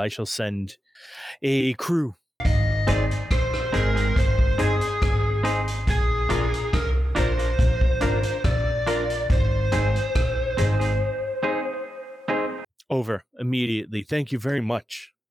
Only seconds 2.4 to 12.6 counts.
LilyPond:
<<
  \new Staff \with { instrumentName = "Lead electric guitar" } { \time 4/4 \key aes \lydian \tempo 4 = 70 ees''8 d''8 c''8 bes'8 c''8 aes'4 r8 | aes'4 bes'8 c''4. d''4 | c''2. r4 | }
  \new Staff \with { instrumentName = "Synth stab" } { \time 4/4 \key aes \lydian r8 <ees' aes' c''>16 r8. <ees' aes' c''>16 <aes' c''>16 r8 <ees' aes' c''>16 r8. <ees' aes' c''>16 r16 | r8 <d' f' bes'>16 r8. <d' f' bes'>16 <f' bes'>16 r8 <d' f' bes'>16 r8. <d' f' bes'>16 r16 | r8 <ees' aes' c''>16 r8. <ees' aes' c''>16 <aes' c''>16 r8 <ees' aes' c''>16 r8. <ees' aes' c''>16 r16 | }
  \new Staff \with { instrumentName = "Clean electric guitar" } { \time 4/4 \key aes \lydian r8 <c' ees' aes'>16 r8. <c' ees' aes'>16 <c' ees' aes'>16 r8 <c' ees' aes'>16 r8. <c' ees' aes'>16 r16 | r8 <d' f' bes'>16 r8. <d' f' bes'>16 <d' f' bes'>16 r8 <d' f' bes'>16 r8. <d' f' bes'>16 r16 | r8 <c' ees' aes'>16 r8. <c' ees' aes'>16 <c' ees' aes'>16 r8 <c' ees' aes'>16 r8. <c' ees' aes'>16 r16 | }
  \new Staff \with { instrumentName = "Upright bass" } { \clef bass \time 4/4 \key aes \lydian aes,,8 aes,,16 r16 bes,,8 aes,,8 aes,,8 g,,16 r16 aes,,4 | bes,,8 bes,,16 r16 c,8 bes,,8 bes,,8 aes,,16 r16 bes,,4 | aes,,8 aes,,16 r16 bes,,8 aes,,8 r2 | }
  \new DrumStaff \with { instrumentName = "Drums" } \drummode { \time 4/4 <hh bd>8 hh16 hh16 <hh bd ss>16 ss16 hh16 hh16 <hh bd>16 bd16 hh16 hh16 <hh bd ss>8 hh16 hh16 | <hh bd>8 hh16 hh16 <hh bd ss>8 hh16 hh16 <hh bd>16 bd16 hh16 hh16 <hh bd ss>8 hh16 hh16 | <hh bd>8 hh16 hh16 <hh bd ss>8 hh16 hh16 r4 r4 | }
>>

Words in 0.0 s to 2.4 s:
I shall send a crew